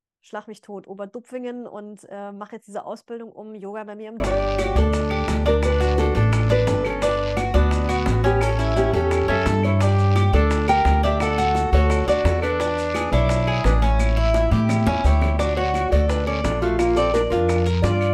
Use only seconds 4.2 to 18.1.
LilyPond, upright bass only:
\new Staff \with { instrumentName = "Upright bass" } { \clef bass \time 4/4 \key d \major \tempo 4 = 172 g,,4. d,4. d,4~ | d,4. a,,4. g,,4~ | g,,4. d,4. a,,4~ | a,,4. e,4 fis,8 g,4~ |
g,4. d,4. d,4~ | d,4. d,4 d,8 e,4~ | e,4. b,,4. a,,4~ | a,,4. a,4 e,8 d,4~ |
d,4. d,4. bes,,4~ | bes,,4. f,4. g,4 | }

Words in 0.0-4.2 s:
schlag mich tot, Oberdupfingen und äh, mache jetzt diese Ausbildung, um Yoga bei mir im